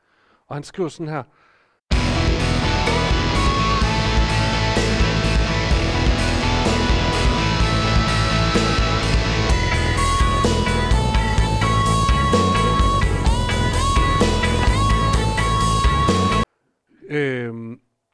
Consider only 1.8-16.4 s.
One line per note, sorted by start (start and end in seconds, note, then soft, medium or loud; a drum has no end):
1.91 2.10 E1 medium
1.91 2.15 E2 medium
1.91 3.10 E2 medium
1.91 2.15 B2 medium
1.91 2.17 E3 medium
1.91 kick medium
1.91 open hi-hat soft
2.15 2.34 E1 medium
2.15 2.39 E2 medium
2.15 2.40 B2 medium
2.15 3.10 E3 medium
2.15 2.41 E3 medium
2.28 kick medium
2.39 2.58 E1 medium
2.39 2.62 E2 medium
2.39 2.64 B2 medium
2.39 2.65 E3 medium
2.39 2.86 B3 medium
2.39 open hi-hat soft
2.62 2.82 E1 medium
2.62 2.86 E2 medium
2.62 2.86 B2 medium
2.62 2.88 E3 medium
2.62 3.32 G#3 medium
2.62 2.87 A4 medium
2.86 3.05 E1 medium
2.86 3.09 E2 medium
2.86 3.10 B2 medium
2.86 3.11 E3 medium
2.86 3.58 B3 medium
2.86 3.31 B4 medium
2.86 cross-stick medium
2.86 open hi-hat soft
3.10 3.29 E1 medium
3.10 3.33 E2 medium
3.10 3.33 B2 medium
3.10 4.05 E3 medium
3.10 3.35 E3 medium
3.10 kick medium
3.33 3.53 G#1 medium
3.33 3.56 E2 medium
3.33 3.56 B2 medium
3.33 3.58 E3 medium
3.33 3.57 G#3 medium
3.33 3.79 C#5 medium
3.33 open hi-hat soft
3.46 kick medium
3.57 3.76 A1 medium
3.57 3.80 A2 medium
3.57 3.82 E3 medium
3.57 3.82 A3 medium
3.81 4.00 A1 medium
3.81 4.04 A2 medium
3.81 5.00 A2 medium
3.81 4.06 E3 medium
3.81 4.06 A3 medium
3.81 4.73 A4 medium
3.81 kick medium
3.81 open hi-hat soft
4.05 4.24 A1 medium
4.05 4.28 A2 medium
4.05 4.99 E3 medium
4.05 4.29 E3 medium
4.05 4.29 A3 medium
4.17 kick medium
4.28 4.47 A1 medium
4.28 4.51 A2 medium
4.28 4.52 E3 medium
4.28 4.53 A3 medium
4.28 4.75 C#4 medium
4.28 open hi-hat soft
4.52 4.70 A1 medium
4.52 4.74 A2 medium
4.52 4.75 E3 medium
4.52 5.23 A3 medium
4.52 4.75 A3 loud
4.75 4.94 A1 medium
4.75 4.97 A2 medium
4.75 4.99 E3 medium
4.75 4.99 A3 medium
4.75 5.71 C#4 medium
4.75 snare medium
4.75 open hi-hat soft
4.98 5.18 A1 medium
4.98 5.22 A2 medium
4.98 5.23 E3 medium
4.98 5.48 E3 medium
4.98 5.23 A3 medium
4.98 kick medium
5.23 5.42 A1 medium
5.23 5.45 A2 medium
5.23 5.47 E3 medium
5.23 5.71 A3 medium
5.23 5.47 A3 medium
5.23 open hi-hat soft
5.36 kick medium
5.46 5.66 A1 medium
5.46 5.69 A2 medium
5.46 5.71 E3 medium
5.46 5.95 E3 medium
5.46 5.70 A3 medium
5.69 5.89 E1 medium
5.69 5.93 E2 medium
5.69 6.89 E2 medium
5.69 5.94 B2 medium
5.69 5.95 E3 medium
5.69 kick medium
5.69 open hi-hat soft
5.94 6.13 E1 medium
5.94 6.16 E2 medium
5.94 6.17 B2 medium
5.94 6.90 E3 medium
5.94 6.18 E3 medium
6.06 kick medium
6.18 6.37 E1 medium
6.18 6.40 E2 medium
6.18 6.41 B2 medium
6.18 6.42 E3 medium
6.18 6.66 B3 medium
6.18 open hi-hat soft
6.41 6.61 E1 medium
6.41 6.64 E2 medium
6.41 6.65 B2 medium
6.41 6.66 E3 medium
6.41 7.13 G#3 medium
6.41 6.67 A4 medium
6.65 6.84 E1 medium
6.65 6.88 E2 medium
6.65 6.88 B2 medium
6.65 6.90 E3 medium
6.65 7.37 B3 medium
6.65 7.63 B4 medium
6.65 snare medium
6.65 open hi-hat soft
6.89 7.08 E1 medium
6.89 7.11 E2 medium
6.89 7.11 B2 medium
6.89 7.84 E3 medium
6.89 7.13 E3 medium
6.89 kick medium
7.12 7.31 E1 medium
7.12 7.35 E2 medium
7.12 7.35 B2 medium
7.12 7.36 E3 medium
7.12 7.37 G#3 medium
7.12 open hi-hat soft
7.25 kick medium
7.36 7.55 A1 medium
7.36 7.59 A2 medium
7.36 7.60 E3 medium
7.36 7.60 A3 medium
7.60 7.78 A1 medium
7.60 7.82 A2 medium
7.60 8.78 A2 medium
7.60 7.84 E3 medium
7.60 7.84 A3 medium
7.60 8.98 E5 medium
7.60 kick medium
7.60 open hi-hat soft
7.83 8.02 A1 medium
7.83 8.05 A2 medium
7.83 8.77 E3 medium
7.83 8.06 E3 medium
7.83 8.06 A3 medium
7.96 kick medium
8.06 8.25 A1 medium
8.06 8.29 A2 medium
8.06 8.30 E3 medium
8.06 8.30 A3 medium
8.06 8.54 C#4 medium
8.06 open hi-hat soft
8.30 8.49 A1 medium
8.30 8.53 A2 medium
8.30 8.54 E3 medium
8.30 9.00 A3 medium
8.30 8.54 A3 loud
8.54 8.73 A1 medium
8.54 8.75 A2 medium
8.54 8.77 E3 medium
8.54 8.77 A3 medium
8.54 9.49 C#4 medium
8.54 snare medium
8.54 open hi-hat soft
8.76 8.97 A1 medium
8.76 8.99 A2 medium
8.76 9.00 E3 medium
8.76 9.24 E3 medium
8.76 9.01 A3 medium
8.76 kick medium
9.00 9.20 A1 medium
9.00 9.24 A2 medium
9.00 9.24 E3 medium
9.00 9.49 A3 medium
9.00 9.25 A3 medium
9.00 open hi-hat soft
9.14 kick medium
9.25 9.44 A1 medium
9.25 9.47 A2 medium
9.25 9.47 E3 medium
9.25 9.49 E3 medium
9.25 9.48 A3 medium
9.50 9.68 E1 medium
9.50 9.97 B4 medium
9.50 kick loud
9.50 crash medium
9.71 9.91 E1 medium
9.71 10.03 E3 medium
9.71 10.03 G#3 medium
9.71 10.03 B3 medium
9.71 10.03 E4 medium
9.71 open hi-hat soft
9.96 10.14 E1 medium
9.96 10.45 C#5 medium
9.96 open hi-hat medium
10.20 10.38 E1 medium
10.20 10.51 E3 medium
10.20 10.51 G#3 medium
10.20 10.51 B3 medium
10.20 10.50 E4 medium
10.20 kick medium
10.20 open hi-hat soft
10.43 10.61 E1 medium
10.43 10.93 B4 medium
10.43 snare medium
10.43 open hi-hat medium
10.66 10.85 E1 medium
10.66 10.98 E3 medium
10.66 10.98 G#3 medium
10.66 10.98 B3 medium
10.66 10.97 E4 medium
10.66 open hi-hat soft
10.91 11.09 B1 medium
10.91 11.35 A4 medium
10.91 kick medium
10.91 open hi-hat medium
11.14 11.32 A1 medium
11.14 11.45 E3 medium
11.14 11.45 A3 medium
11.14 11.45 C#4 medium
11.14 11.45 E4 medium
11.14 kick medium
11.14 open hi-hat soft
11.38 11.56 A1 medium
11.38 11.62 A4 medium
11.38 kick loud
11.38 open hi-hat medium
11.61 11.79 A1 medium
11.61 11.92 E3 medium
11.61 11.92 A3 medium
11.61 11.92 C#4 medium
11.61 11.92 E4 medium
11.61 12.99 C#5 medium
11.61 open hi-hat soft
11.85 12.03 A1 medium
11.85 open hi-hat medium
12.09 12.27 C#2 medium
12.09 12.40 E3 medium
12.09 12.39 A3 medium
12.09 12.39 C#4 medium
12.09 12.39 E4 medium
12.09 kick medium
12.09 open hi-hat soft
12.31 12.50 F#2 medium
12.31 snare medium
12.31 open hi-hat medium
12.54 12.73 A1 medium
12.54 12.86 E3 medium
12.54 12.86 A3 medium
12.54 12.86 C#4 medium
12.54 12.86 E4 medium
12.54 open hi-hat soft
12.79 12.97 F#1 medium
12.79 kick medium
12.79 open hi-hat medium
13.01 13.21 F#1 medium
13.01 13.26 E3 medium
13.01 13.26 A3 medium
13.01 13.25 C#4 medium
13.01 13.25 E4 medium
13.01 kick medium
13.01 open hi-hat soft
13.26 13.44 E1 medium
13.26 13.73 B4 medium
13.26 kick medium
13.26 open hi-hat medium
13.49 13.68 E1 medium
13.49 13.80 E3 medium
13.49 13.80 G#3 medium
13.49 13.80 B3 medium
13.49 13.80 E4 medium
13.49 open hi-hat soft
13.73 13.91 E1 medium
13.73 14.22 C#5 loud
13.73 open hi-hat medium
13.96 14.15 E1 medium
13.96 14.27 E3 medium
13.96 14.27 G#3 medium
13.96 14.27 B3 medium
13.96 14.27 E4 medium
13.96 kick medium
13.96 open hi-hat soft
14.20 14.38 E1 medium
14.20 14.65 B4 medium
14.20 snare medium
14.20 open hi-hat medium
14.43 14.61 E1 medium
14.43 14.74 E3 medium
14.43 14.74 G#3 medium
14.43 14.74 B3 medium
14.43 14.74 E4 medium
14.43 open hi-hat soft
14.67 14.85 G#1 medium
14.67 15.16 C#5 loud
14.67 kick medium
14.67 open hi-hat medium
14.90 15.09 A1 medium
14.90 15.21 E3 medium
14.90 15.21 A3 medium
14.90 15.21 C#4 medium
14.90 15.21 E4 medium
14.90 kick medium
14.90 open hi-hat soft
15.13 15.32 A1 medium
15.13 15.39 A4 medium
15.13 kick loud
15.13 open hi-hat medium
15.37 15.56 A1 medium
15.37 15.69 E3 medium
15.37 15.69 A3 medium
15.37 15.68 C#4 medium
15.37 15.68 E4 medium
15.37 16.43 C#5 medium
15.37 open hi-hat soft
15.61 15.79 A1 medium
15.61 open hi-hat medium
15.84 16.03 C#2 medium
15.84 16.15 E3 medium
15.84 16.15 A3 medium
15.84 16.15 C#4 medium
15.84 16.15 E4 medium
15.84 kick medium
15.84 open hi-hat soft
16.07 16.26 F#2 medium
16.07 snare loud
16.07 open hi-hat medium
16.31 16.43 A1 medium
16.31 16.43 E3 medium
16.31 16.43 A3 medium
16.31 16.43 C#4 medium
16.31 16.43 E4 medium
16.31 open hi-hat soft